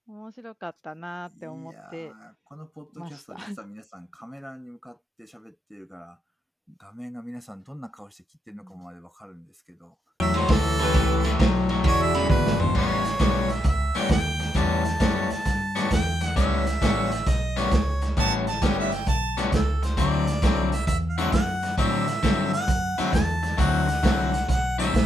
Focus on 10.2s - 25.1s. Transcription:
Already playing: E2 A2 F#3
10.21 E5
10.34 A2 F#3 C5, snare, ride
10.48 D2 A2 E3 A4, kick, snare, ride
10.79 A2 E3 C#4 G4 A4 B4, snare, ride
10.94 C#2 A2 E3, kick, snare, ride
11.24 A2 E3, snare, ride
11.39 B1 A2 F#3, kick, snare, ride
11.69 A2 F#3, snare, ride
11.84 E1 E2 B2 E4 F#4 G#4 C#5 D5, kick, ride
12.02 E5
12.14 E2 C#3 B5, snare, ride
12.30 G#1 E2 B2 B4, kick, high tom
12.47 snare
12.60 E2 B2 C5, floor tom
12.75 A1 A2 G3 B3 C#4 C#5, kick, snare, crash
13.05 muted clean electric guitar stroke, snare, closed hi-hat
13.19 B1 A2 G3 B3 C#4, kick, snare, closed hi-hat
13.49 E5, muted clean electric guitar stroke, snare, closed hi-hat
13.64 C#2 E5, muted clean electric guitar stroke, kick, closed hi-hat
13.94 A2 G3 B3 C#4 G5, muted fingered electric bass stroke, snare, closed hi-hat
14.09 D#2 G5, muted clean electric guitar stroke, kick, snare, closed hi-hat
14.39 muted clean electric guitar stroke, snare, closed hi-hat
14.54 E2 A2 G3 B3 C#4 A5, kick, closed hi-hat
14.85 muted clean electric guitar stroke, snare, closed hi-hat
15.00 F#2 A2 G3 B3 C#4, kick, snare, closed hi-hat
15.30 A5, muted clean electric guitar stroke, muted fingered electric bass stroke, snare, closed hi-hat
15.45 G2, muted clean electric guitar stroke, kick, snare, closed hi-hat
15.75 A2 G3 B3 C#4, snare, closed hi-hat
15.91 E2 G5, muted clean electric guitar stroke, kick, snare, closed hi-hat
16.21 F#5, muted clean electric guitar stroke, snare, closed hi-hat
16.36 C#2 A2 G3 B3 C#4 E5, kick, snare, closed hi-hat
16.67 muted clean electric guitar stroke, snare, closed hi-hat
16.81 A1 A2 G3 B3 C#4, kick, snare, closed hi-hat
17.11 muted clean electric guitar stroke, snare, closed hi-hat
17.26 B1 D#5, muted clean electric guitar stroke, kick, snare, closed hi-hat
17.56 A2 G3 B3 C#4 C#5, snare, closed hi-hat
17.71 C#2, muted clean electric guitar stroke, kick, snare, closed hi-hat
18.02 muted clean electric guitar stroke, snare, closed hi-hat
18.17 A1 A2 G3 B3 C#4 A5, kick, closed hi-hat
18.47 A5, muted clean electric guitar stroke, snare, closed hi-hat
18.62 G1 A2 G3 B3 C#4 G5, kick, snare, closed hi-hat
18.79 E5
18.92 G5, muted clean electric guitar stroke, snare, closed hi-hat
19.07 B1 A5, muted clean electric guitar stroke, kick, closed hi-hat
19.37 A2 G3 B3 C#4, snare, closed hi-hat
19.52 C#2 A4, muted clean electric guitar stroke, kick, snare, closed hi-hat
19.83 C5, muted clean electric guitar stroke, snare, closed hi-hat
19.97 D2 D3 F#3 C4 E4 D5, kick, snare, closed hi-hat
20.27 muted clean electric guitar stroke, snare, closed hi-hat
20.42 C2 D3 F#3 C4 E4, kick, snare, closed hi-hat
20.72 E5, muted clean electric guitar stroke, snare, closed hi-hat
20.87 E2 E5, muted clean electric guitar stroke, kick, closed hi-hat
21.09 F5
21.17 D3 F#3 C4 E4 F#5, snare, closed hi-hat
21.32 F#2 F#5, muted clean electric guitar stroke, kick, snare, closed hi-hat
21.63 muted clean electric guitar stroke, snare, closed hi-hat
21.77 A2 D3 F#3 C4 E4 E5, kick, snare, closed hi-hat
22.08 muted clean electric guitar stroke, snare, closed hi-hat
22.23 G2 D3 F#3 C4 E4, kick, snare, closed hi-hat
22.53 F#5, muted clean electric guitar stroke, snare, closed hi-hat
22.67 F#2, muted clean electric guitar stroke, kick, closed hi-hat
22.98 D3 F#3 C4 E4, muted fingered electric bass stroke, snare, closed hi-hat
23.13 E2 A5, muted clean electric guitar stroke, kick, snare, closed hi-hat
23.43 muted clean electric guitar stroke, snare, closed hi-hat
23.57 D2 D3 F#3 C4 E4 F#5, kick, snare, closed hi-hat
23.88 muted clean electric guitar stroke, snare, closed hi-hat
24.03 C2 D3 F#3 C4 E4, kick, snare, closed hi-hat
24.33 muted clean electric guitar stroke, snare, closed hi-hat
24.48 B1 F#5, muted clean electric guitar stroke, kick, snare, closed hi-hat
24.78 D3 F#3 C4 E4 E5, snare, closed hi-hat
24.94 A#1, muted clean electric guitar stroke, kick, snare, closed hi-hat

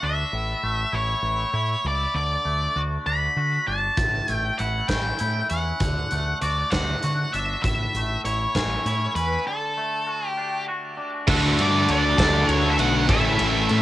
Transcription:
Already playing: A3 F#4
0.02 D2 D4 E5
0.33 A1 A2
0.63 A1 A3
0.93 A1 E4 C#5
1.22 A1
1.53 A2 E4
1.84 C#2 D5
2.14 D2 D3 D5
2.45 D2 A3
2.76 D2 F#4
3.06 D2 D4 B5
3.36 D3 F#4
3.67 G1 D4 A5
3.97 A1 A2, kick, closed hi-hat
4.28 A1 A3, closed hi-hat
4.35 G5
4.59 A1 E4 F#5, closed hi-hat
4.89 A1 C#4 G5, kick, snare, closed hi-hat
5.19 A2 E4, closed hi-hat
5.50 E2 C#4 F#5, closed hi-hat
5.80 D2 D3, kick, closed hi-hat
6.11 D2 A3, closed hi-hat
6.42 D2 F#4 D5, closed hi-hat
6.70 D2 D4 F#5, kick, snare, closed hi-hat
7.03 D3 F#4, closed hi-hat
7.33 G1 D4 E5, closed hi-hat
7.63 A1 A2 E5, kick, closed hi-hat
7.94 A1 A3, closed hi-hat
8.25 A1 E4 C#5, closed hi-hat
8.55 A1 C#4, kick, snare, closed hi-hat
8.85 A2 E4, closed hi-hat
9.15 E2 C#4 B4, closed hi-hat
9.47 D3 A4
9.77 A3
10.07 F#4
10.27 G4
10.37 D4
10.68 F#4
10.97 D4
11.28 D2 D3 A3 D4 F#4 A4, kick, crash
11.58 G2 D5, ride
11.88 D2 D5, ride
12.18 D2 D3 A3 D4 F#4 A4, kick, snare, ride
12.48 D2 C#5, ride
12.71 E5
12.78 B1 D3 A3 D4 F#4 A4 F#5, ride
13.08 A1 A2 E3 A3 C#4 E4 A4 E5, kick, ride
13.39 A1, ride
13.69 A2, ride

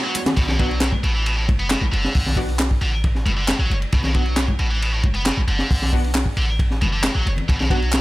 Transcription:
Already playing: B3 D4 F#4 D5 F#5
0.04 F#3
0.15 closed hi-hat, ride, high conga
0.26 snare, closed hi-hat, ride, low conga
0.37 B1 B2, kick, crash, ride
0.48 A2, snare, low conga
0.59 F#3 B3 D4 F#4, kick, ride
0.71 ride
0.81 A2, snare, clap, ride
0.92 kick, high conga
1.04 A1 B2, ride
1.15 E3
1.26 B2, ride
1.37 A2
1.48 F#1, kick, ride, high conga
1.59 B3, ride
1.70 B2, snare, clap, ride
1.81 A1, high conga
1.93 F#1 D3, ride
2.05 snare
2.15 B1, kick, open hi-hat
2.26 snare, low conga
2.36 B3 D4 F#4, kick, ride
2.49 ride
2.59 snare, clap, ride
2.71 kick
2.81 A1 D3, ride
3.04 kick, ride
3.15 snare
3.26 F#1 B2, ride, high conga
3.37 D3
3.48 A2, snare, clap, ride
3.59 A1 F#3
3.70 F#1, ride, high conga
3.82 ride
3.92 B1 B2, kick, ride
4.03 A2, snare, low conga
4.14 F#3 B3 D4 F#4, kick, ride
4.26 ride
4.37 A2, snare, clap, ride
4.48 kick, high conga
4.59 A1 B2, ride
4.71 E3
4.82 B2, ride
4.93 A2
5.03 F#1, kick, ride, high conga
5.14 B3, ride
5.25 B2, snare, clap, ride
5.37 A1, high conga
5.48 F#1 D3, ride
5.59 snare
5.70 B1, kick, open hi-hat
5.82 snare, low conga
5.92 B3 D4 F#4, kick, ride
6.04 ride
6.14 snare, clap, ride
6.26 kick
6.37 A1 D3, ride
6.59 kick, ride
6.71 snare
6.81 F#1 B2, ride, high conga, low conga
6.93 D3
7.04 A2, snare, clap, ride
7.15 A1 F#3
7.25 F#1, ride, high conga
7.37 ride, low conga
7.49 B1 B2, kick, ride
7.60 A2, snare, low conga
7.70 F#3 B3 D4 F#4, kick, ride
7.82 ride
7.93 A2, snare, clap, ride

